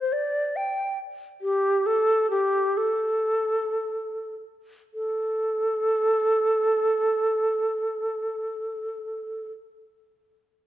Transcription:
Already playing: C5
0.13 D5
0.56 G5
1.42 G4
1.86 A4
2.30 G4
2.77 A4
4.94 A4

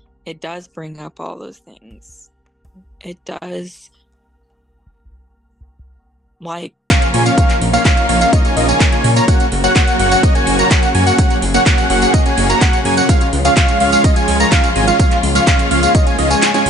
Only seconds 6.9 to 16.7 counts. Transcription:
Already playing: C#3 F3 A#3 F4
6.90 A#3 C#4 F4 F5, clap, closed hi-hat, tambourine
7.02 closed hi-hat, tambourine
7.14 A#2 A#3 C#4 F4 C#5 G#5, open hi-hat
7.26 A#3 C#4 F4 C#5 F5, closed hi-hat, tambourine
7.38 A#3 C#4 D#4 F4 C#5 F5, kick, closed hi-hat, tambourine
7.50 clap, closed hi-hat, tambourine
7.62 A#1, open hi-hat
7.73 A#3 C#4 F4 C#5 F5, closed hi-hat, tambourine
7.85 A#3 C#4 F4 C#5 F5, kick, clap, closed hi-hat, tambourine
7.97 closed hi-hat, tambourine
8.09 A#1 A#3 C#4 F4 C#5 F5, open hi-hat
8.21 A#3 C#4 F4 C#5 F5, closed hi-hat, tambourine
8.33 A#3 C#4 F4 C#5 D#5, kick, closed hi-hat, tambourine
8.45 A#3 C#4 F4 C#5 G#5, closed hi-hat, tambourine
8.57 A#1 A#3 C#4 F4 C#5 D#5, open hi-hat
8.69 A#3 C#4 F4 C#5 G#5, closed hi-hat, tambourine
8.80 kick, clap, closed hi-hat, tambourine
8.92 A#3 C#4 F4 C#5 G#5, closed hi-hat, tambourine
9.04 A#2, open hi-hat
9.16 A#3 C#4 F4 C#5 A#5, closed hi-hat, tambourine
9.28 F#3 A#3 F#4 F#5, kick, closed hi-hat, tambourine
9.40 closed hi-hat, tambourine
9.52 F#1, open hi-hat
9.64 A#3 C#4 F#4 C#5 F#5, closed hi-hat, tambourine
9.76 A#3 F#4 F#5, kick, clap, closed hi-hat, tambourine
9.88 closed hi-hat, tambourine
9.99 F#1 A#3 C#4 F#4 C#5 F#5, open hi-hat
10.11 A#3 C#4 F#4 C#5 F#5, closed hi-hat, tambourine
10.23 A#3 C#4 F#4 C#5 D#5, kick, closed hi-hat, tambourine
10.35 A#3 C#4 F#4 C#5 G#5, closed hi-hat, tambourine
10.47 F#1, open hi-hat
10.59 A#3 C#4 F#4 C#5 A#5, closed hi-hat, tambourine
10.71 A#3 C#4 F#4 C#5 F#5, kick, clap, closed hi-hat, tambourine
10.83 closed hi-hat, tambourine
10.95 F#2 A#3 C#4 F#4 C#5 G#5, open hi-hat
11.07 A#3 C#4 F#4 C#5 F#5, closed hi-hat, tambourine
11.18 A#3 C#4 F#4 G#4 C#5 F#5, kick, closed hi-hat, tambourine
11.30 closed hi-hat, tambourine
11.42 F#1, open hi-hat
11.54 A#3 C#4 F#4 C#5 F#5, closed hi-hat, tambourine
11.66 A#3 C#4 F#4 C#5 F#5, kick, clap, closed hi-hat, tambourine
11.78 closed hi-hat, tambourine
11.90 F#1 A#3 C#4 F#4 C#5 F#5, open hi-hat
12.02 A#3 C#4 F#4 C#5 F#5, closed hi-hat, tambourine
12.14 A#3 C#4 F#4 C#5 D#5, kick, closed hi-hat, tambourine
12.26 A#3 C#4 F#4 C#5 G#5, closed hi-hat, tambourine
12.38 F#1, open hi-hat
12.49 A#3 C#4 F#4 C#5 A#5, closed hi-hat, tambourine
12.61 A#3 C#4 F#4 C#5 F#5, kick, clap, closed hi-hat, tambourine
12.73 closed hi-hat, tambourine
12.85 F#2 A#3 C#4 F#4 C#5 G#5, open hi-hat
12.97 A#3 C#4 F#4 C#5 F#5, closed hi-hat, tambourine
13.09 F3 G#3 C#4 F4 C#5 F5, kick, closed hi-hat, tambourine
13.21 closed hi-hat, tambourine
13.33 C#2, open hi-hat
13.45 G#3 C#4 F4 C#5 F5, closed hi-hat, tambourine
13.57 C#4 F4 C#5 F5, kick, clap, closed hi-hat, tambourine
13.69 closed hi-hat, tambourine
13.80 C#2 G#3 C#4 F4 C#5 F5, open hi-hat
13.92 G#3 C#4 F4 C#5 F5, closed hi-hat, tambourine
14.04 G#3 C#4 F4 C#5 D#5, kick, closed hi-hat, tambourine
14.16 G#3 C#4 F4 C#5 G#5, closed hi-hat, tambourine
14.28 C#2, open hi-hat
14.40 G#3 C#4 F4 C#5 A#5, closed hi-hat, tambourine
14.52 G#3 C#4 F4 C#5 F5, kick, clap, closed hi-hat, tambourine
14.64 closed hi-hat, tambourine
14.76 G#1 G#3 C#4 F4 C#5 G#5, open hi-hat
14.88 G#3 C#4 F4 C#5 F5, closed hi-hat, tambourine
14.99 A#3 F4 C#5 F5, kick, closed hi-hat, tambourine
15.11 clap, closed hi-hat, tambourine
15.23 C#2, open hi-hat
15.35 G#3 C#4 F4 C#5 F5, closed hi-hat, tambourine
15.47 G#3 C#4 F4 F5, kick, clap, closed hi-hat, tambourine
15.59 closed hi-hat, tambourine
15.71 C#2 G#3 C#4 F4 C#5 F5, open hi-hat
15.83 G#3 C#4 F4 C#5 F5, closed hi-hat, tambourine
15.95 G#3 C#4 F4 C#5 D#5, kick, closed hi-hat, tambourine
16.07 G#3 C#4 F4 C#5 G#5, closed hi-hat, tambourine
16.18 C#2 G#3 C#4 F4 C#5 D#5, open hi-hat
16.30 G#3 C#4 F4 C#5 G#5, closed hi-hat, tambourine
16.42 snare, clap, closed hi-hat, tambourine
16.54 G#3 C#4 F4 C#5 G#5, snare, closed hi-hat, tambourine
16.66 C#2, open hi-hat

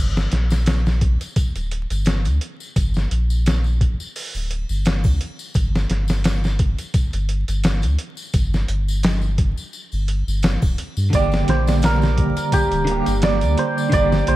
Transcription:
Already playing: G1
0.16 snare, tambourine
0.32 A#1, snare, closed hi-hat
0.50 snare, tambourine, triangle
0.66 snare, closed hi-hat, tambourine
0.86 snare, tambourine
1.01 kick, closed hi-hat
1.21 closed hi-hat, tambourine
1.36 kick, closed hi-hat, tambourine
1.56 D1, closed hi-hat, tambourine
1.71 closed hi-hat
1.90 G1, closed hi-hat, tambourine
2.05 snare, closed hi-hat, tambourine
2.25 D2, closed hi-hat, tambourine
2.41 closed hi-hat
2.60 tambourine
2.76 G1, kick, closed hi-hat, tambourine
2.94 snare, tambourine
3.11 A#1, closed hi-hat
3.30 tambourine
3.46 snare, closed hi-hat, tambourine
3.64 tambourine
3.81 kick, closed hi-hat
4.00 tambourine
4.16 open hi-hat, tambourine
4.35 D1, tambourine, triangle
4.51 closed hi-hat
4.69 G1, tambourine
4.85 snare, closed hi-hat, tambourine
5.04 D2, kick, tambourine, triangle
5.21 closed hi-hat
5.39 tambourine
5.54 G1, kick, closed hi-hat, tambourine
5.75 snare, tambourine
5.90 G1, snare, closed hi-hat
6.08 snare, tambourine, triangle
6.24 snare, closed hi-hat, tambourine
6.44 snare, tambourine
6.59 kick, closed hi-hat
6.78 closed hi-hat, tambourine
6.94 kick, closed hi-hat, tambourine
7.13 G1, closed hi-hat, tambourine
7.29 closed hi-hat
7.48 G1, closed hi-hat, tambourine
7.64 snare, closed hi-hat, tambourine
7.82 D2, closed hi-hat, tambourine
7.99 closed hi-hat
8.17 tambourine
8.33 G1, kick, closed hi-hat, tambourine
8.54 snare, tambourine
8.68 G1, closed hi-hat
8.88 tambourine
9.03 snare, closed hi-hat, tambourine
9.22 tambourine
9.38 kick, closed hi-hat
9.58 tambourine
9.73 tambourine
9.92 G1, tambourine, triangle
10.08 closed hi-hat
10.28 G1, tambourine
10.42 snare, closed hi-hat, tambourine
10.62 D1, kick, tambourine, triangle
10.78 closed hi-hat
10.97 G2, tambourine
11.10 G1 D3 G3, kick, closed hi-hat, tambourine
11.14 A#3 G4 D5
11.32 snare, tambourine
11.48 A#1 C5, snare, closed hi-hat
11.67 snare, tambourine, triangle
11.82 A#4, snare, closed hi-hat, tambourine
12.02 snare, tambourine
12.18 kick, closed hi-hat
12.37 closed hi-hat, tambourine
12.52 G4, kick, closed hi-hat, tambourine
12.72 D1, closed hi-hat, tambourine
12.85 D3 G3, closed hi-hat
12.89 A#3 G4
13.06 G1, closed hi-hat, tambourine
13.22 D5, snare, closed hi-hat, tambourine
13.41 D2, closed hi-hat, tambourine
13.58 C5, closed hi-hat
13.78 tambourine
13.90 G1 D3 G3 D5, kick, closed hi-hat, tambourine
13.94 A#3 G4
14.12 snare, tambourine
14.27 A#1 C5, closed hi-hat

